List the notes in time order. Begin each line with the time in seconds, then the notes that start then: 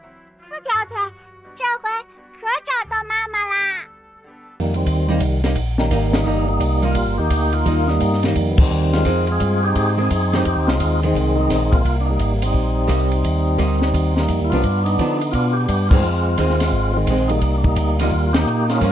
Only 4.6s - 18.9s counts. Already playing: F2 D#3 G3 A#3
4.74 D#3 G3 C4, ride
4.86 D#2, kick, ride
5.09 G3 A#3 D#4
5.20 C2, kick, hi-hat pedal, ride
5.44 G3 A#3 D#4, snare, ride
5.55 A#1, kick, ride
5.78 D#3 G3 A#3, snare
5.91 G#1 G3 A#3 D#4, kick, hi-hat pedal, ride
6.13 G3 A#3 D#4, snare, ride
6.25 G1 G3 A#3 D#4
6.48 G3 A#3 D#4
6.60 C2, kick, hi-hat pedal, ride
6.82 G3 A#3 D#4 F4, ride
6.95 A#1, kick, ride
7.06 G1
7.18 D#2 A#3 D#4 G4
7.30 D2, kick, hi-hat pedal, ride
7.53 A#3 F4, ride
7.66 D#2 G3 A#3 D#4, kick, ride
7.87 G3 A#3 D#4, snare
8.00 G2, kick, hi-hat pedal, ride
8.13 snare
8.23 D#3 G3 A#3 D#4, snare, ride
8.35 F2, kick, ride
8.52 B3
8.58 F2 D#3 G3 C4, kick, crash
8.70 D#2, hi-hat pedal
8.93 G#3 C4 F4, snare, ride
9.05 F2 D#3 G#3 C4, kick, ride
9.27 F4, ride
9.31 C4 G#4
9.40 G2, kick, hi-hat pedal, ride
9.63 C4 D#4 G4
9.75 G#2, kick, ride
9.97 D#3 G#3 C4 G#4
10.02 C4 D#4
10.10 F#2, kick, hi-hat pedal, ride
10.33 D#3 G#3 C4 D#4 G4, snare, ride
10.37 C4
10.45 F2, kick, ride
10.56 D#2
10.67 C2 G#3 F4, snare
10.72 C4
10.80 D#2, kick, hi-hat pedal, ride
11.03 D#3 G#3 C4, ride
11.15 C2, kick, ride
11.35 G#3 C4 D#4
11.50 A#1, kick, snare, hi-hat pedal, ride
11.65 D#4
11.72 A#3 F4, kick, ride
11.84 C2, kick, ride
12.00 D4
12.06 D#4
12.11 G3 A#3
12.19 G#1, kick, hi-hat pedal, ride
12.36 A#3
12.42 C4 D#4, ride
12.46 G3
12.54 A#1, kick
12.88 C2 G3 A#3 D#4, kick, hi-hat pedal, ride
13.12 ride
13.23 D#2, kick, ride
13.58 D2 G3 A#3 D#4, kick, hi-hat pedal, ride
13.82 snare
13.94 D#2, kick, ride
14.16 G3 A#3 D#4, snare
14.28 F2, kick, hi-hat pedal, ride
14.40 D#2
14.44 E4
14.50 C2 F3 B3 D4 F4, ride
14.63 G2, kick, ride
14.84 B3 D#4, ride
14.98 D3 F3 B3 D4, kick, hi-hat pedal, ride
15.19 D#4, ride
15.32 B2 B3 D4 F4, kick, ride
15.53 G4
15.66 G2 G4, kick, hi-hat pedal, ride
15.89 D#3 G#3 C4 F4, kick, crash
15.94 G#3 C4
16.02 F2
16.38 D#2 D#3 G#3 C4, kick, hi-hat pedal, ride
16.49 snare
16.60 snare, ride
16.72 G#1, kick
16.94 D#3 G#3 C4
17.07 A#1 D#3 G#3, kick, hi-hat pedal, ride
17.11 C4
17.28 G3 A#3 D#4, ride
17.41 C2, kick, ride
17.58 D4
17.64 G3 A#3 D#4, kick
17.76 D2, kick, hi-hat pedal, ride
17.99 G3 A#3 D#4 F4, ride
18.11 D#2, kick
18.26 F4
18.33 A#3 D#4 G4, snare, ride
18.47 A#2, hi-hat pedal
18.69 A#3 C#4 F4, snare, ride
18.81 G2 F3 A#3 C#4, kick, ride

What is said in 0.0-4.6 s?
四条腿，这回可找到妈妈啦！